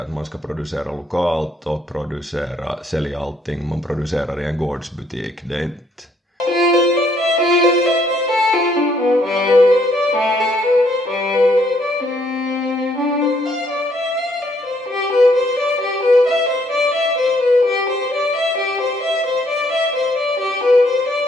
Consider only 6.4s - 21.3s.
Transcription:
violin
6.49 F4
6.74 C5
6.96 D5
7.19 E5
7.40 F4
7.63 C5
7.86 E5
8.08 C5
8.30 A4
8.53 F4
8.76 D4
8.99 B3
9.22 G3
9.47 B4
9.71 C5
9.94 D5
10.15 A3
10.40 A4
10.63 B4
10.86 C5
11.08 G3
11.33 B4
11.57 C5
11.81 D5
12.03 C4
12.97 D4
13.21 C5
13.46 F5
13.69 D5
13.92 E5
14.17 F5
14.42 D5
14.65 C5
14.88 G4
15.12 B4
15.35 C5
15.58 D5
15.81 G4
16.03 B4
16.26 E5
16.48 C5
16.71 D5
16.94 E5
17.17 C5
17.41 B4
17.64 G4
17.89 C5
18.13 D5
18.36 E5
18.57 G4
18.81 C5
19.03 E5
19.26 C5
19.48 D5
19.71 E5
19.95 C5
20.17 D5
20.39 G4
20.63 B4
20.86 C5
21.08 D5

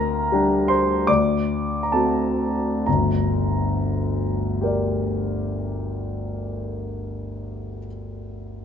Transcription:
grand piano
Already playing: D2 A#4 A#5
0.32 G3 D4 G4
0.68 C5 C6
1.07 D2 D5 D6
1.83 A#5
1.92 A3 C4 F#4 A4 A5
2.86 G1 D2 A#5
4.61 G4 A#4
4.65 D5

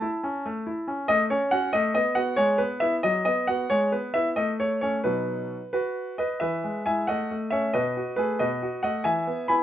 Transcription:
grand piano
Already playing: A5
0.02 E4
0.23 C#4
0.46 A3
0.67 E4
0.88 C#4
1.08 A3 D#5
1.30 C#4 C#5
1.51 C#4 F#4 F#5
1.73 A3 D#5
1.95 B3 D#5
2.15 B3 F#4 F#5
2.36 G#3 C#5
2.58 B3 B4
2.80 B3 E4 E5
3.03 F#3 D#5
3.25 B3 D#5
3.47 B3 F#4 F#5
3.70 G#3 C#5
3.92 B3 B4
4.14 B3 E4 E5
4.36 A3 D#5
4.60 A3 C#5
4.81 A3 C#4 C#5
5.04 B2 F#3 D#4 B4
5.73 F#4 B4
6.18 B4 D#5
6.40 E3 B4 E5
6.64 G#3
6.86 G#3 E4 E5 G#5
7.07 A3 D#5 F#5
7.31 A3
7.51 A3 C#4 C#5 E5
7.73 B2 B4 D#5
7.97 F#4
8.16 A3 G#4 B4
8.39 B2 B4 D#5
8.63 F#4
8.83 A3 D#5 F#5
9.04 E3 E5 G#5
9.27 B3
9.48 B3 E4 G#5 B5

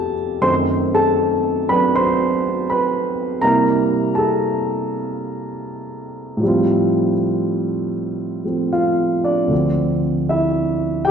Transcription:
grand piano
Already playing: F2 C3 A3 D#4 F4 G4 A4 F5 G5 A5
0.41 F#2 D#3 A3 C4 C5 C6
0.94 A4 A5
1.68 F#3 C4 D4 B4 B5
1.95 C5 C6
2.70 B4 B5
3.41 C3 G3 A#3 E4 A#4 A#5
4.15 A4 A5
6.37 A2 F3
6.43 G3 C4
6.48 F4
8.44 F3 A3 C4
8.73 F4 F5
9.24 D4 D5
9.47 D2 D3 F3
9.52 C4
10.29 E4 E5
11.05 G4 G5

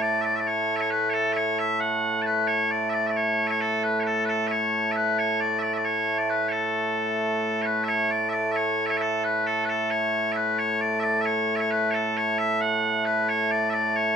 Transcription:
bagpipes
Already playing: A2 A3
0.02 D5
0.21 D5 E5
0.36 E5
0.40 D5
0.47 C#5
0.76 E5
0.81 C#5
0.91 B4
1.10 A4 C#5
1.33 C#5 E5
1.59 E5
1.80 F#5
2.22 A5
2.26 B4
2.47 C#5
2.71 D5
2.90 D5 E5
3.07 D5 E5
3.16 C#5
3.47 C#5 E5
3.61 A4
3.83 B4
4.00 B4 C#5
4.07 A4
4.25 B4
4.29 A4
4.47 C#5 E5
4.92 E5
4.96 B4
5.19 C#5
5.40 D5
5.59 D5 E5
5.73 E5
5.77 D5
5.85 C#5
6.18 D5
6.30 B4
6.49 A4 C#5
7.62 B4 C#5
7.84 E5
7.88 C#5
8.10 D5
8.29 D5 E5
8.52 E5
8.56 C#5
8.86 E5
8.90 C#5
8.97 E5
9.01 A4
9.24 B4
9.46 A4
9.65 B4
9.69 A4
9.91 C#5
10.32 E5
10.36 B4
10.59 C#5
10.81 D5
11.00 D5 E5
11.21 E5
11.25 C#5
11.56 E5
11.60 C#5
11.71 B4
11.91 A4 C#5
12.17 C#5
12.38 E5
12.61 F#5
13.05 B4
13.29 C#5
13.51 D5
13.70 D5 E5
13.96 C#5

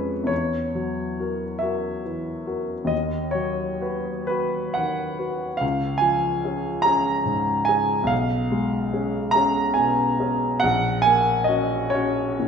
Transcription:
grand piano
Already playing: F2 G#3 C#4 G#4 B4 C#5
0.24 E2 C#5
0.75 F#3
1.20 F#4 A#4
1.59 F#4 A#4 E5
2.05 E3
2.47 F#4 A#4
2.85 D#2 D#5
3.31 F#3 C#5
3.81 F#4 B4
4.27 F#4 B4
4.74 D#3 F#5
5.19 F#4 B4
5.57 C#2 F5
5.98 F3 G#5
6.44 C#4 G#4
6.82 C#4 G#4 A#5
7.26 G#2
7.65 C#4 G#4 G#5
8.03 B1 F5
8.52 G#3
8.93 C#4 G#4
9.31 C#4 A#5
9.36 G#4
9.74 B2 G#5
10.20 C#4 G#4
10.60 A#1 F#5
11.02 A#3 G#5
11.44 C#4 D#5
11.48 F#4
11.90 C#4 C#5
11.94 F#4
12.40 A#2

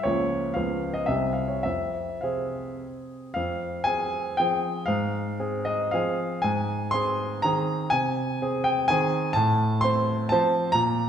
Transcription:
grand piano
0.03 C#2 F3 A#3 F4 C#5
0.54 C#2 F3 B3 F4 F5
0.94 D#5
1.06 C2 C3 C4 G4 E5
1.33 F5
1.48 C#5
1.63 F2 E5
2.21 C3 C4 G#4 F5
3.34 F2 F5
3.84 C4 G#4 G#5
4.37 F3 C4 G#4 G5
4.86 G#2 F5
5.40 C4 G#4
5.65 D#5
5.91 F3 C4 G#4 F5
6.42 G#2 G#5
6.91 C4 G#4 C6
7.42 D#3 C4 G#4 A#5
7.90 C3 G#5
8.42 C4 G#4
8.64 G5
8.88 D#3 C4 G#4 G#5
9.33 A2 A5
9.81 C4 C5 C6
10.29 F3 C4 C5 A5
10.72 A#2 A#5

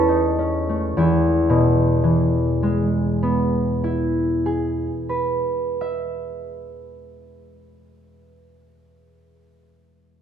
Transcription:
harp
Already playing: E2 A3 C#4 E4 A4 B4 C#5 E5
0.08 D#4
0.39 C#4
0.69 A3
0.97 E2 E4
1.49 B2
2.03 E3
2.63 G#3
3.23 B3
3.84 E4
4.46 G#4
5.09 B4
5.81 E5

